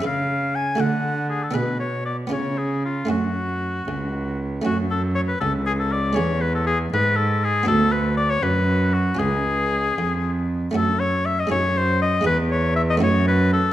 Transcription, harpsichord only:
<<
  \new Staff \with { instrumentName = "Harpsichord" } { \time 6/8 \key fis \minor \tempo 4. = 79 <cis' gis' b'>4. <a fis' a'>4. | <b d' gis'>4. <b cis' eis'>4. | <a cis' fis'>2. | <a cis' fis'>2. |
<gis cis' gis'>2. | <b d' fis'>2. | <cis' eis'>2. | \key fis \dorian <a cis' fis'>4. <gis dis' gis'>4. |
<gis e' gis'>4. <a dis' fis'>4. | }
  \new Staff \with { instrumentName = "Harpsichord" } { \clef bass \time 6/8 \key fis \minor cis4. d4. | b,4. cis4. | fis,4. cis,4. | fis,4. cis,4. |
e,4. gis,4. | d,4. fis,4. | cis,4. eis,4. | \key fis \dorian fis,4. fis,4. |
e,4. fis,4. | }
>>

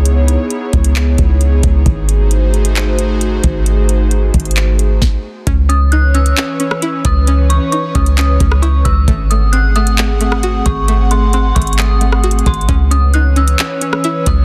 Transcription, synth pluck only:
\new Staff \with { instrumentName = "Synth pluck" } { \time 4/4 \key cis \minor \tempo 4 = 133 r1 | r1 | r1 | cis'8 cis'8 dis'8 cis'8 cis'8 cis'8 e'8 b'8 |
cis'8 cis'8 dis'8 cis'8 cis'8 cis'8 e'8 b'8 | a8 a8 bis8 a8 a8 a8 fis'8 gis'8 | a8 a8 bis8 a8 a8 a8 fis'8 gis'8 | cis'8 cis'8 dis'8 cis'8 cis'8 cis'8 e'8 b'8 | }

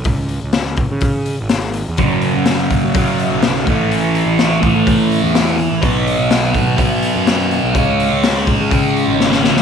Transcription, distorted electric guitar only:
\new Staff \with { instrumentName = "Distorted electric guitar" } { \clef bass \time 4/4 \key cis \phrygian \tempo 4 = 125 r1 | <fis, cis fis>2 <fis, cis fis>4. <a, e a>8~ | <a, e a>4. <a, e a>2 r8 | <b, fis b>2 <b, fis b>2 |
<cis gis cis'>2 <cis gis cis'>2 | }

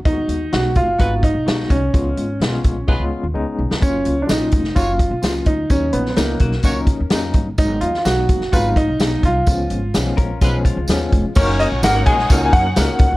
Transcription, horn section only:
\new Staff \with { instrumentName = "Horn section" } { \time 4/4 \key fis \major \tempo 4 = 128 r2 <gis fis' b'>8 r4. | r2 <gis eis' b'>8 r4. | r2 <ais fis' cis''>8 r4. | r2 <ais fis' cis''>8 r4. |
r2 <gis fis' b'>8 r4. | r2 <gis eis' b'>8 r4. | <cis' cis''>4 <ais ais'>8 <gis gis'>4 r4. | }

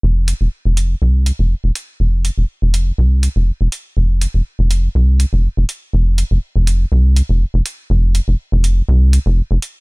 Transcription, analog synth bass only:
\new Staff \with { instrumentName = "Analog synth bass" } { \clef bass \time 4/4 \key c \phrygian \tempo 4 = 122 f,,8 r16 f,,16 r16 f,,8 r16 c,8 r16 f,,16 r16 f,,16 r8 | f,,8 r16 f,,16 r16 f,,8 r16 c,8 r16 f,,16 r16 f,,16 r8 | f,,8 r16 f,,16 r16 f,,8 r16 c,8 r16 f,,16 r16 f,,16 r8 | f,,8 r16 f,,16 r16 f,,8 r16 c,8 r16 f,,16 r16 f,,16 r8 |
f,,8 r16 f,,16 r16 f,,8 r16 c,8 r16 f,,16 r16 f,,16 r8 | }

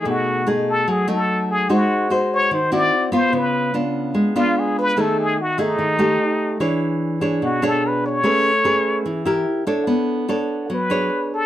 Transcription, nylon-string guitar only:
\new Staff \with { instrumentName = "Nylon-string guitar" } { \time 4/4 \key b \dorian \tempo 4 = 146 << { <a dis' gis'>4 <a dis' gis'>4. <a dis'>4. | <dis' fis' bis'>4 <dis' fis' bis'>4. <bis e' fis'>4 <b f'>8~ | <b f'>4 <b d' eis'>4. <b d' eis'>4. | <a dis' gis'>4 r8 <a dis' gis'>4 <a dis' g'>4. |
<d' gis' cis''>4. <d' gis' cis''>4 <d' gis' cis''>4. | <cis' gis' b'>8 r8 <cis' gis' b'>4. <e' g' bes'>4 <d' a' cis''>8~ | <d' a' cis''>4 <d' a' cis''>4 r8 <d' gis' cis''>4. | } \\ { b,2 fis2 | gis2 dis4 r4 | cis2 gis2 | dis2 dis4 r4 |
e2 b,2 | a2 e4 r4 | b2 fis4 r4 | } >> }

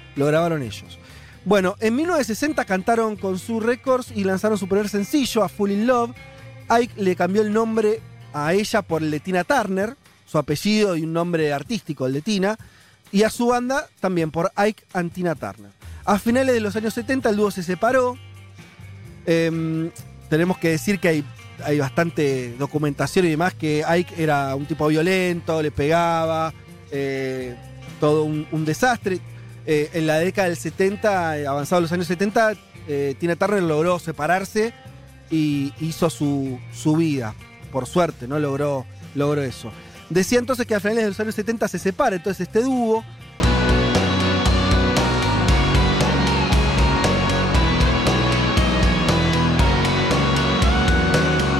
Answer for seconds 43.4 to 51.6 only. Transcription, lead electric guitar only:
\new Staff \with { instrumentName = "Lead electric guitar" } { \time 4/4 \key fis \mixolydian \tempo 4 = 117 b'8 cis''4. d''8 b'8 ais'8. r16 | cis''8 b'8 ais'4 gis'8 ais'8 cis''8. r16 | b'8 cis''4. dis''8 cis''8 b'8. r16 | ais'8 b'8 cis''4 fis''4. r8 | }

